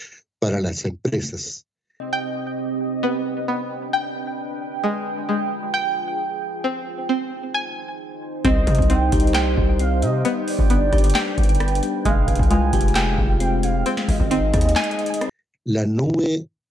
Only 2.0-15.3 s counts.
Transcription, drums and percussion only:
8.45 kick, closed hi-hat
8.67 kick, closed hi-hat
8.75 kick, closed hi-hat
8.82 closed hi-hat
8.90 closed hi-hat
9.12 kick, closed hi-hat
9.20 closed hi-hat
9.27 closed hi-hat
9.34 snare, clap, closed hi-hat
9.57 kick
9.79 closed hi-hat
10.02 closed hi-hat
10.25 closed hi-hat
10.48 open hi-hat
10.59 kick
10.70 closed hi-hat
10.93 kick, cross-stick, closed hi-hat
10.98 closed hi-hat
11.04 closed hi-hat
11.10 closed hi-hat
11.15 snare, clap, closed hi-hat
11.38 kick, closed hi-hat
11.43 closed hi-hat
11.49 closed hi-hat
11.55 closed hi-hat
11.60 cross-stick, closed hi-hat
11.68 closed hi-hat
11.75 closed hi-hat
11.83 closed hi-hat
12.05 kick, closed hi-hat
12.28 kick, closed hi-hat
12.35 kick, closed hi-hat
12.43 closed hi-hat
12.51 closed hi-hat
12.73 kick, closed hi-hat
12.81 closed hi-hat
12.88 closed hi-hat
12.95 snare, clap, closed hi-hat
13.18 kick
13.40 closed hi-hat
13.63 closed hi-hat
13.86 closed hi-hat
13.97 snare
14.08 kick, open hi-hat
14.20 kick
14.31 closed hi-hat
14.54 kick, cross-stick, closed hi-hat
14.61 closed hi-hat
14.69 closed hi-hat
14.76 snare, clap, closed hi-hat
14.84 closed hi-hat
14.91 closed hi-hat
14.99 closed hi-hat
15.06 closed hi-hat
15.14 closed hi-hat
15.21 cross-stick, closed hi-hat

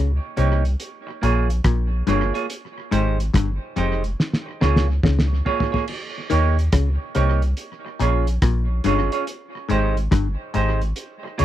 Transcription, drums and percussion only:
0.37 closed hi-hat
0.65 closed hi-hat
0.80 closed hi-hat
1.23 closed hi-hat
1.50 closed hi-hat
1.64 kick, cross-stick, closed hi-hat
2.07 cross-stick, closed hi-hat
2.35 closed hi-hat
2.50 closed hi-hat
2.92 closed hi-hat
3.20 closed hi-hat
3.34 kick, cross-stick, closed hi-hat
3.76 closed hi-hat
4.04 closed hi-hat
4.20 snare
4.33 snare
4.62 snare
4.76 snare
5.03 kick, snare
5.19 snare
5.46 floor tom
5.60 floor tom
5.74 floor tom
5.88 crash
6.30 closed hi-hat
6.59 closed hi-hat
6.72 kick, cross-stick, closed hi-hat
7.15 cross-stick, closed hi-hat
7.42 closed hi-hat
7.57 closed hi-hat
8.00 closed hi-hat
8.27 closed hi-hat
8.42 kick, cross-stick, closed hi-hat
8.84 closed hi-hat
9.12 closed hi-hat
9.27 closed hi-hat
9.70 closed hi-hat
9.97 closed hi-hat
10.12 kick, cross-stick, closed hi-hat
10.54 closed hi-hat
10.81 closed hi-hat
10.96 closed hi-hat
11.39 closed hi-hat

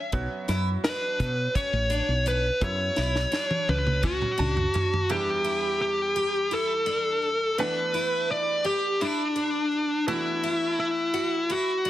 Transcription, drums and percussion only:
0.12 kick, closed hi-hat
0.49 snare, closed hi-hat
0.84 snare, closed hi-hat
1.20 kick, closed hi-hat
1.55 kick, closed hi-hat
1.92 closed hi-hat
2.27 closed hi-hat
2.61 kick, closed hi-hat
2.97 snare
3.16 snare
3.33 snare
3.51 high tom
3.69 high tom
3.87 mid tom
4.04 kick, mid tom
4.22 mid tom
4.40 mid tom
4.57 floor tom
4.75 floor tom
4.94 floor tom

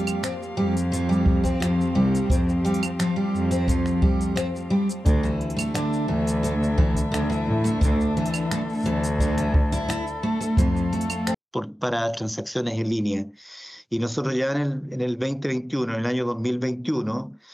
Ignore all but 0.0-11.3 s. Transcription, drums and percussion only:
0.07 open hi-hat, claves, shaker
0.24 finger snap, open hi-hat, shaker
0.43 shaker
0.77 open hi-hat, shaker
0.93 open hi-hat, shaker
1.12 shaker
1.26 kick
1.44 kick, open hi-hat, shaker
1.62 finger snap, open hi-hat, shaker
1.81 shaker
2.15 open hi-hat, shaker
2.30 kick, open hi-hat, shaker
2.49 shaker
2.66 open hi-hat
2.74 open hi-hat
2.83 open hi-hat, claves, shaker
3.00 finger snap, open hi-hat, shaker
3.36 shaker
3.51 open hi-hat, shaker
3.68 kick, open hi-hat, shaker
3.86 finger snap, shaker
4.02 kick
4.21 open hi-hat, shaker
4.37 finger snap, open hi-hat, shaker
4.56 shaker
4.89 open hi-hat, shaker
5.06 kick, open hi-hat, shaker
5.24 shaker
5.41 open hi-hat
5.50 open hi-hat
5.59 open hi-hat, claves, shaker
5.75 finger snap, open hi-hat, shaker
5.93 shaker
6.27 open hi-hat, shaker
6.44 open hi-hat, shaker
6.63 shaker
6.78 kick
6.95 kick, open hi-hat, shaker
7.14 finger snap, open hi-hat, shaker
7.32 shaker
7.65 open hi-hat, shaker
7.81 kick, open hi-hat, shaker
8.01 shaker
8.17 open hi-hat
8.26 open hi-hat
8.34 open hi-hat, claves, shaker
8.51 finger snap, open hi-hat, shaker
8.70 shaker
8.73 shaker
8.75 shaker
8.77 shaker
8.80 shaker
8.83 shaker
8.85 open hi-hat, shaker
9.04 open hi-hat, shaker
9.19 kick, shaker
9.38 finger snap, open hi-hat, shaker
9.54 kick
9.72 open hi-hat, shaker
9.90 finger snap, open hi-hat, shaker
10.07 shaker
10.41 open hi-hat, shaker
10.57 kick, open hi-hat, shaker
10.77 shaker
10.93 open hi-hat
11.01 open hi-hat
11.10 open hi-hat, claves, shaker
11.27 finger snap, open hi-hat, shaker

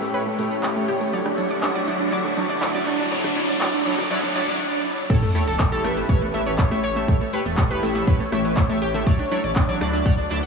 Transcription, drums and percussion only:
0.02 closed hi-hat
0.14 closed hi-hat
0.39 open hi-hat
0.51 closed hi-hat
0.63 clap, closed hi-hat
0.88 open hi-hat
1.01 closed hi-hat
1.13 closed hi-hat
1.26 cross-stick
1.38 open hi-hat
1.51 closed hi-hat
1.63 clap, closed hi-hat
1.88 open hi-hat
2.00 closed hi-hat
2.12 closed hi-hat
2.25 cross-stick
2.37 open hi-hat
2.50 closed hi-hat
2.62 clap, closed hi-hat
2.87 open hi-hat
2.99 closed hi-hat
3.12 closed hi-hat
3.24 cross-stick
3.36 open hi-hat
3.49 closed hi-hat
3.61 clap, closed hi-hat
3.86 open hi-hat
3.99 cross-stick, closed hi-hat
4.11 closed hi-hat
4.23 closed hi-hat
4.36 open hi-hat
4.48 closed hi-hat
5.10 kick, closed hi-hat, crash
5.35 open hi-hat
5.47 closed hi-hat
5.59 kick, clap, closed hi-hat
5.72 closed hi-hat
5.84 cross-stick, open hi-hat
5.97 closed hi-hat
6.09 kick, closed hi-hat
6.34 open hi-hat
6.47 closed hi-hat
6.58 kick, clap, closed hi-hat
6.71 cross-stick
6.83 open hi-hat
6.96 closed hi-hat
7.08 kick, closed hi-hat
7.33 open hi-hat
7.46 closed hi-hat
7.57 kick, clap, closed hi-hat
7.70 closed hi-hat
7.83 open hi-hat
7.95 closed hi-hat
8.07 kick, closed hi-hat
8.32 cross-stick, open hi-hat
8.45 closed hi-hat
8.57 kick, clap, closed hi-hat
8.82 open hi-hat
8.95 closed hi-hat
9.07 kick, closed hi-hat
9.31 open hi-hat
9.44 closed hi-hat
9.56 kick, clap, closed hi-hat
9.69 closed hi-hat
9.81 cross-stick, open hi-hat
9.94 closed hi-hat
10.06 kick, closed hi-hat
10.31 open hi-hat

